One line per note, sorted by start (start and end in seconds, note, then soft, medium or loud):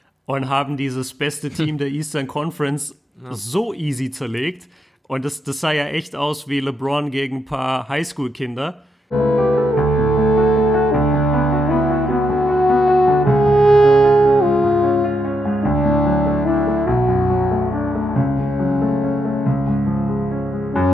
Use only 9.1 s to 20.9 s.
9.10 9.72 C#2 medium
9.10 9.78 C#3 soft
9.10 9.29 A3 soft
9.10 9.75 B4 medium
9.18 9.49 E4 soft
9.38 9.68 G4 soft
9.57 9.76 A4 soft
9.74 10.90 D2 medium
9.74 10.93 A4 medium
9.98 10.27 A2 soft
10.17 10.47 A3 soft
10.37 10.67 F#4 soft
10.56 10.86 A3 soft
10.74 10.93 F#4 medium
10.92 13.23 D2 medium
10.92 11.71 D4 medium
11.13 11.44 D3 soft
11.33 11.64 B3 medium
11.52 11.83 F#4 soft
11.70 12.02 B3 medium
11.70 12.08 E4 medium
11.90 12.21 F#4 soft
12.09 12.41 B3 medium
12.09 13.23 F#4 loud
12.29 12.60 D3 soft
12.49 12.80 F#4 soft
12.69 12.99 B3 medium
12.88 13.18 F#4 medium
13.07 13.26 D3 medium
13.25 15.60 C#2 medium
13.25 14.44 G#4 loud
13.45 13.77 G#2 soft
13.65 13.96 G#3 medium
13.84 14.16 C#4 soft
14.04 14.36 F4 medium
14.25 14.56 C#4 soft
14.42 14.76 G#3 medium
14.42 15.36 F4 medium
14.63 14.95 G#2 soft
14.83 15.15 C#4 soft
15.04 15.36 F4 medium
15.24 15.56 C#4 medium
15.45 15.65 G#2 medium
15.63 16.83 D2 medium
15.63 16.47 D4 medium
15.85 16.17 A2 soft
16.06 16.38 F#3 soft
16.26 16.58 A3 soft
16.45 16.79 D4 soft
16.45 16.88 E4 medium
16.67 16.87 A3 soft
16.87 18.11 B1 medium
16.87 17.71 F#4 medium
17.08 17.41 F#2 soft
17.30 17.63 F#3 soft
17.51 17.85 A3 soft
17.72 18.17 D4 medium
17.72 18.07 D4 soft
17.95 18.16 A3 soft
18.15 19.42 C#2 soft
18.15 20.31 C#4 medium
18.38 18.73 C#3 soft
18.59 18.94 F#3 soft
18.82 19.16 A3 soft
19.04 19.37 C#4 soft
19.25 19.45 A3 soft
19.46 20.70 C#2 medium
19.67 20.01 G#2 soft
19.86 20.21 F3 soft
20.09 20.43 G#3 soft
20.31 20.65 C#4 soft
20.53 20.74 G#3 soft
20.74 20.93 F#2 medium
20.74 20.93 C#4 loud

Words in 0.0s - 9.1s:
und haben dieses beste Team der Eastern Conference ja. so easy zerlegt. Und das, das sah ja echt aus wie LeBron gegen ein paar Highschool-Kinder.